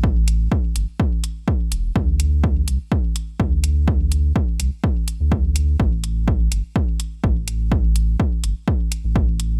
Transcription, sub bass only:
X:1
M:4/4
L:1/16
Q:"Swing 16ths" 1/4=125
K:Aphr
V:1 name="Sub bass" clef=bass
A,,,4 z2 G,,, z6 z E,,,2 | D,,6 C,, z4 z D,,4- | D,,4 z2 C,, z4 D,,4- D,, | A,,,6 G,,, z4 z A,,,4- |
A,,,4 z2 G,,, z4 A,,,4- A,,, |]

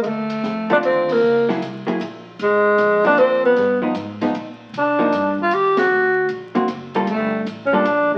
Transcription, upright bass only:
X:1
M:3/4
L:1/8
Q:"Swing" 1/4=154
K:Dphr
V:1 name="Upright bass" clef=bass
D,,2 F,,2 E,,2 | _D,,2 C,, z B,,,2 | _A,,,2 B,,,2 F,,2 | G,,2 _A,,2 ^A,,2 |
C,2 G,,2 E,,2 | D,,2 B,,,2 ^F,,,2 | G,,,2 A,,,2 B,,,2 |]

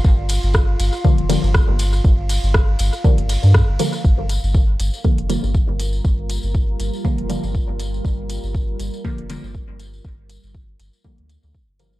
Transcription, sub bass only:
X:1
M:4/4
L:1/16
Q:"Swing 16ths" 1/4=120
K:Gm
V:1 name="Sub bass" clef=bass
G,,,3 G,,,3 G,,, z2 F,,,2 G,,,2 G,,,3 | G,,,3 G,,,3 G,,, z2 G,,,2 G,,2 G,,, z2 | G,,,3 G,,,3 G,,, z2 F,,,2 G,,,2 G,,,3 | G,,,3 G,,,3 G,,, z2 F,,,2 G,,,2 G,,,3 |
G,,,3 G,,,3 G,,, z2 F,,,2 G,,,2 G,,,3 | G,,,3 G,,,3 G,,, z2 D,,2 D,, z G,,,3 |]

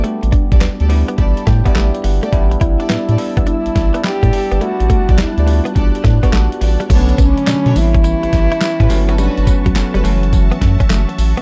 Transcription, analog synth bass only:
X:1
M:4/4
L:1/16
Q:"Swing 16ths" 1/4=105
K:Amix
V:1 name="Analog synth bass" clef=bass
z A,,, z B,,, D,, D,,2 z A,,, z A,, z A,,, z G,,, z | A,,,2 A,,, z A,, A,, z A,,, z A,,, A,,, z2 A,, z G,,, | z A,,, z B,,, D,, D,,2 z A,,, z A,, z A,,, z A,,, z | B,,,2 B,,, z B,, B,, A,,,3 A,,, A,,, z2 A,, G,,,2- |
G,,, G,,, z A,,, F,,, F,,, F,,,4 F,, z F,,, z A,,, z |]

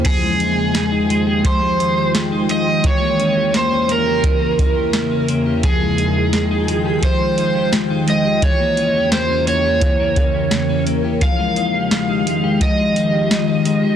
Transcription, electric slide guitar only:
X:1
M:4/4
L:1/8
Q:1/4=86
K:Fm
V:1 name="Electric slide guitar"
A4 c2 z e | ^c2 =c B4 z | A4 c2 z e | ^c2 =c ^c4 z |
f4 e4 |]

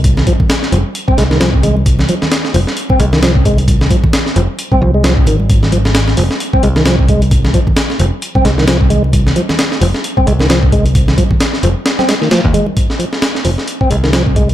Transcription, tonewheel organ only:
X:1
M:4/4
L:1/16
Q:"Swing 16ths" 1/4=132
K:Cdor
V:1 name="Tonewheel organ" clef=bass
z2 F, z3 F, z2 C _A, E, F, z A, z | z2 F, z3 F, z2 C _A, E, F, z A, z | z2 F, z3 F, z2 C F, _A, F, z E, z | z2 F, z3 F, z2 C _A, E, F, z A, z |
z2 F, z3 F, z2 C _A, E, F, z A, z | z2 F, z3 F, z2 C _A, E, F, z A, z | z2 F, z3 F, z2 C _A, E, F, z A, z | z2 F, z3 F, z2 C _A, E, F, z A, z |]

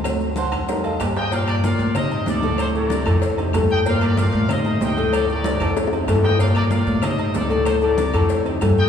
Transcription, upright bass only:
X:1
M:4/4
L:1/8
Q:1/4=189
K:Gm
V:1 name="Upright bass" clef=bass
D,,3 F,,3 G,,2- | G,,3 A,,3 D,,2- | D,,3 F,,3 G,,2- | G,,3 A,,3 D,,2- |
D,,3 F,,3 G,,2- | G,,3 A,,3 D,,2- | D,,3 F,,3 G,,2 |]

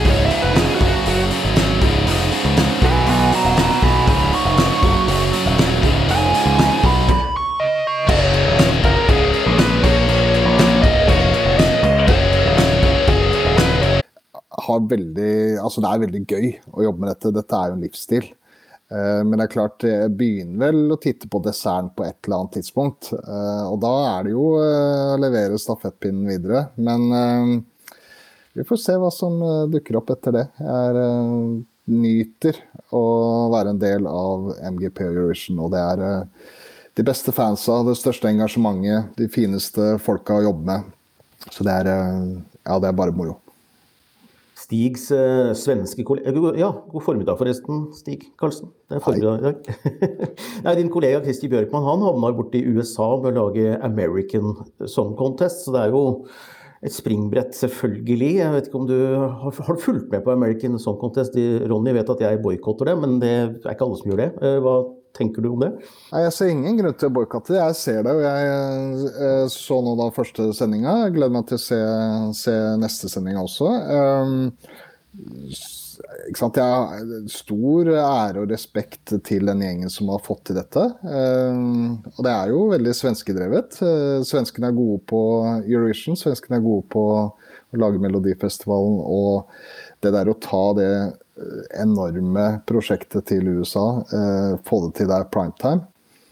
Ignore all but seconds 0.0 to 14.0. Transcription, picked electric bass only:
X:1
M:4/4
L:1/16
Q:1/4=120
K:Gb
V:1 name="Picked electric bass" clef=bass
D,,,2 z F,,,2 z G,,, z G,,,2 z A,,,3 D,,,2 | F,,,2 z D,,2 z C,,2 C,,2 z E,,,2 z C,,2 | D,,,2 z F,,,2 z G,,, z G,,,2 z E,,,3 D,,,2 | F,,,2 z D,,2 z C,,2 z8 |
G,,,3 E,,,3 G,,, z D,,,2 z B,,,3 B,,,2 | B,,,3 B,,,3 D,,,2 F,,,2 z F,,,2 z D,,2 | G,,,3 E,,,3 G,,, z G,,,2 z E,,,3 G,,,2 |]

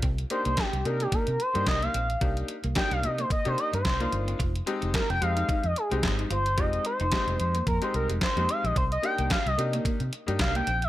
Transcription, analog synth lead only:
X:1
M:4/4
L:1/16
Q:"Swing 16ths" 1/4=110
K:Cm
V:1 name="Analog synth lead"
z2 c c G2 B G B2 c c e f3- | f z3 g f e c e c e c4- c- | c z3 B g f3 e A2 z2 c2 | e2 c6 B c B2 c2 f e |
c e g2 f e2 z4 z f g2 e |]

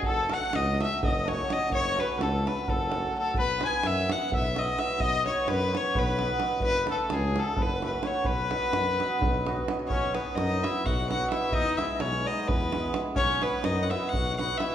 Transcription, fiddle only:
X:1
M:7/8
L:1/16
Q:1/4=128
K:Bmix
V:1 name="Fiddle"
A2 f2 d2 e2 d2 c2 d2 | c2 B2 A2 B2 A4 A2 | B2 g2 e2 f2 e2 d2 e2 | d2 c2 B2 c2 B6 |
B2 A2 G2 A2 B2 B2 c2 | B12 z2 | c2 B2 d2 e2 f2 f2 e2 | d2 e2 c2 d2 B4- B/2 z3/2 |
c2 B2 d3/2 f/2 e2 f2 f2 e2 |]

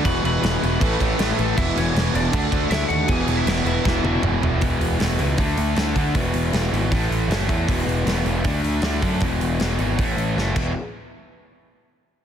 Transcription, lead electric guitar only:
X:1
M:4/4
L:1/16
Q:1/4=157
K:Dlyd
V:1 name="Lead electric guitar"
[Bb]2 [Bb]2 [Bb]8- [Bb]2 z2 | [Ee]2 [Cc]4 [Dd]4 z2 [Ee]2 [Ff]2 | [Gg]3 [Ee] [Ee]2 [Ee]6 z4 | z16 |
z16 | z16 | z16 | z16 |]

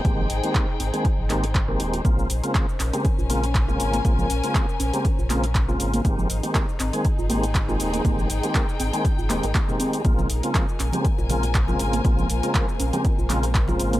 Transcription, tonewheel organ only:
X:1
M:4/4
L:1/16
Q:"Swing 16ths" 1/4=120
K:Bbdor
V:1 name="Tonewheel organ"
[E,A,B,CG]2 z [E,A,B,CG]2 z2 [E,A,B,CA] z2 [E,A,B,CG] z2 [E,A,B,CG]3 | [D,A,B,CF]2 z [D,A,B,CF]2 z2 [D,A,B,CG] z2 [D,A,B,CF] z2 [D,A,B,CF]3 | [D,A,B,CF]2 z [D,A,B,CF]2 z2 [D,A,B,CG] z2 [D,A,B,CF] z2 [D,A,B,CF]3 | [E,A,B,CG]2 z [E,A,B,CG]2 z2 [E,A,B,CA] z2 [E,A,B,CG] z2 [E,A,B,CG]3 |
[E,A,B,CG]2 z [E,A,B,CG]2 z2 [E,A,B,CA] z2 [E,A,B,CG] z2 [E,A,B,CG]3 | [D,A,B,CF]2 z [D,A,B,CF]2 z2 [D,A,B,CG] z2 [D,A,B,CF] z2 [D,A,B,CF]3 | [D,A,B,CF]2 z [D,A,B,CF]2 z2 [D,A,B,CG] z2 [D,A,B,CF] z2 [D,A,B,CF]3 |]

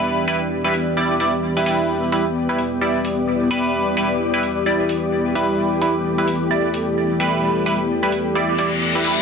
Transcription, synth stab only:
X:1
M:4/4
L:1/16
Q:"Swing 16ths" 1/4=130
K:Em
V:1 name="Synth stab"
[G,EB]2 [G,EB] z2 [G,EB] z2 [G,Ed] z [G,Ed] z2 [G,EB] [G,EB]2- | [G,EB]2 [G,EB] z2 [G,EB] z2 [G,Ed] z4 z [G,EB]2- | [G,EB]2 [G,EB] z2 [G,EB] z2 [G,Ed] z4 z [G,EB]2- | [G,EB]2 [G,EB] z2 [G,EB] z2 [G,Ed] z4 z [G,EB]2- |
[G,EB]2 [G,EB] z2 [G,EB] z2 [G,Ed] z [G,Ed] z2 [G,EB] [G,EB]2 |]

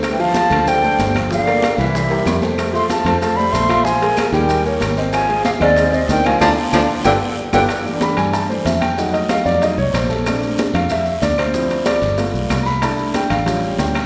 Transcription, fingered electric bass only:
X:1
M:4/4
L:1/8
Q:1/4=187
K:Flyd
V:1 name="Fingered electric bass" clef=bass
D,,3 D,,3 G,,,2- | G,,,3 C,,3 F,,2- | F,,3 F,,3 _B,,,2- | _B,,,3 _E,,3 _A,,,2- |
_A,,,3 _E,,3 D,,2 | D,, z D,, z G,,, z2 G,,, | z3 G,,3 F,,2- | F,,3 F,,2 C,, _B,,,2- |
_B,,,3 F,,3 D,,2- | D,,3 G,,,2 B,,, C,,2- | C,,3 A,,,3 D,,2 |]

